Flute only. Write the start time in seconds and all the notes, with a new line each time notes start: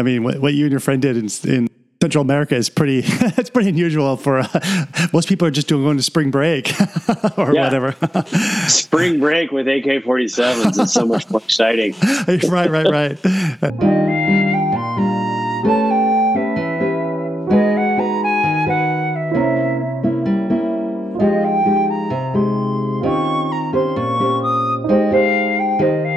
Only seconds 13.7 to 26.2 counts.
13.85 D#5
14.07 F5
14.53 G5
14.76 C6
14.98 A#5
15.66 A5
15.90 G5
16.35 E5
17.53 D#5
17.77 F#5
17.99 A#5
18.23 G#5
18.69 F#5
19.15 E5
21.21 D#5
21.44 G5
21.90 A#5
22.35 C6
23.04 C#6
23.52 A#5
23.74 C6
23.96 C#6
24.42 D#6
24.89 D#5
25.13 F5
25.59 G5
25.81 D#5
26.04 F5